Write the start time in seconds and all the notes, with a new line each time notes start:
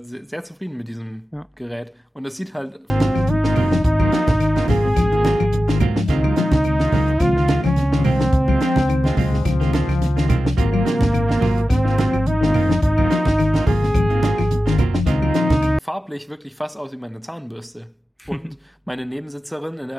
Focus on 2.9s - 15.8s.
Already playing: G#1 D#3 C4 F4
2.90 A#3 C4
3.00 A#2 D#3 F#3 G#3 C4 F4, snare, closed hi-hat, high conga
3.15 G#1 F3, snare, closed hi-hat, claves
3.27 G#3 C4 D#4, closed hi-hat, high conga
3.44 A#2 D#3 G#3 A#3 C4 F4, snare
3.56 F#1 F#3 A#3 C4 F4, open hi-hat, low conga, claves
3.71 F3, snare, closed hi-hat
3.84 G#1 D#4, kick, closed hi-hat, high conga
3.99 F#3 A#3 C4 F4, kick, high conga, claves
4.12 F3 F#3 A#3 C4 F4, snare, closed hi-hat
4.27 G#1, kick, snare, closed hi-hat, high conga, low conga
4.40 D#3, snare, closed hi-hat, claves
4.55 G#3 A#3 C4 F4, snare, closed hi-hat, high conga
4.67 G#1 F#3 G#3 A#3 C4 F4 G#4, muted clean electric guitar stroke, kick, snare, open hi-hat, high conga, low conga
4.72 G#4
4.85 A#2 D#3 G#3 C4
4.96 G#1 F3, kick, snare, closed hi-hat, claves
5.12 D#3 A#3 F4, muted clean electric guitar stroke, closed hi-hat
5.25 F#3 A#3 C4 F4, snare, closed hi-hat, high conga
5.40 G#1 F3, closed hi-hat, claves
5.53 closed hi-hat, high conga
5.68 D#3 A#3 C4 F4, snare, closed hi-hat
5.80 G#2 F#3 A#3 C4 F4, kick, closed hi-hat, low conga, claves
5.96 F3, snare
6.08 C#2 A#2 D#3 G#3 C4 D#4 F4, kick, snare, closed hi-hat
6.24 F#3 G#3 F4, high conga, claves
6.36 A#2 D#3 F3 G#3 C4 F4, snare, closed hi-hat
6.51 C#2, kick, snare, closed hi-hat, high conga, low conga
6.64 D#3, closed hi-hat, claves
6.80 G#3 F4, muted clean electric guitar stroke, snare, high conga
6.92 C#2 D#3 F#3 G#3 C4 F4, snare, open hi-hat, high conga, low conga
7.08 closed hi-hat
7.20 C#2 A#2 D#3 F3 G#3 C4 F4, kick, snare, closed hi-hat, claves
7.36 D#3 G#3 C4 F4, snare
7.48 A#2 D#3 G#3 C4 F4, snare, closed hi-hat, high conga
7.64 C#2 F3 C#4, snare, closed hi-hat, claves
7.76 G#3 C4, snare, closed hi-hat, high conga
7.92 A#2 D#3 G#3 C4 F4, snare
8.04 C2 D#3 G#3 C4 F4, open hi-hat, low conga, claves
8.20 F3, snare, closed hi-hat
8.33 C#2, kick, closed hi-hat
8.48 F#3 G#3 C4 F4, kick, high conga, claves
8.61 F3 G#3 C4 F4, muted clean electric guitar stroke, snare, closed hi-hat
8.76 C#2, kick, snare, closed hi-hat, high conga
8.89 D#3, closed hi-hat, claves
9.04 G#3 C4 F4, snare, closed hi-hat, high conga
9.17 C#2 F#3 G#3 C4 F4, muted clean electric guitar stroke, kick, open hi-hat, high conga, low conga
9.32 A#2 D#3 G#3 C4, snare
9.45 C#2 F3, kick, snare, closed hi-hat, claves
9.60 D#3 G#3 C4 F4, snare, closed hi-hat
9.73 D#3 G#3 C4 F4, snare, closed hi-hat, high conga
9.87 C#2 F3, snare, closed hi-hat, claves
10.02 snare, closed hi-hat, high conga
10.16 D#3 G#3 C4 F4, snare, closed hi-hat
10.28 C2 D#3 G#3 C4 F4, kick, closed hi-hat, low conga, claves
10.45 F3, snare
10.57 G#1 A#2 D#3 F#3 G#3 A#3 C4 F4, kick, closed hi-hat, high conga
10.72 F#3 A#3 C4 F4, claves
10.85 A#2 D#3 F3 F#3 G#3 A#3 C4 F4, snare, closed hi-hat
11.01 G#1, kick, snare, closed hi-hat, high conga, low conga
11.13 D#3, closed hi-hat, high conga, claves
11.28 A#3 C4 F4, snare, high conga
11.41 G#1 F#3 A#3 C4 F4, snare, open hi-hat, high conga, low conga
11.58 closed hi-hat
11.69 G#1 A#2 D#3 G#3 C4, muted clean electric guitar stroke, kick, snare, closed hi-hat, high conga, claves
11.85 D#3 A#3 C4 F4, snare
11.98 A#2 D#3 F#3 G#3 C4 F4, muted clean electric guitar stroke, snare, closed hi-hat, high conga
12.13 G#1 F3, closed hi-hat, claves
12.26 G#3 C4 D#4, closed hi-hat, high conga
12.41 A#2 D#3 G#3 A#3 C4 F4, snare
12.54 F#1 A#3 C4 F4, open hi-hat, low conga, claves
12.69 F3, snare, closed hi-hat
12.82 G#1 D#4, kick, closed hi-hat
12.97 F#3 A#3 C4 F4, kick, high conga, claves
13.09 F3 F#3 A#3 C4 F4, snare, closed hi-hat
13.25 G#1, kick, snare, closed hi-hat, high conga
13.39 D#3, snare, closed hi-hat, claves
13.53 G#3 A#3 C4 F4, snare, closed hi-hat, high conga
13.65 G#1 F#3 G#3 A#3 D#4 F4 G#4, muted clean electric guitar stroke, kick, open hi-hat, high conga, low conga
13.82 A#2 D#3 G#3 C4, snare
13.94 G#1 F3, kick, closed hi-hat, claves
14.09 D#3 A#3 C4 F4, closed hi-hat
14.22 F#3 A#3 C4 F4, snare, closed hi-hat, high conga
14.38 G#1 F3, snare, closed hi-hat, claves
14.51 closed hi-hat, high conga
14.66 D#3 A#3 C4 F4, snare, closed hi-hat
14.78 F#1 F#3 A#3 C4 F4, kick, closed hi-hat, low conga, claves
14.94 F3, snare
15.06 C#2 A#2 D#3 G#3 C4 D#4 F4, kick, snare, closed hi-hat
15.22 F#3 G#3 C4 F4, high conga, claves
15.34 A#2 D#3 F3 G#3 C4 F4, snare, closed hi-hat
15.50 C#2, kick, snare, closed hi-hat, high conga, low conga
15.62 muted clean electric guitar stroke, snare, closed hi-hat, claves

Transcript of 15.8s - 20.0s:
farblich wirklich fast aus wie meine Zahnbürste. Und meine Nebensitzerin in der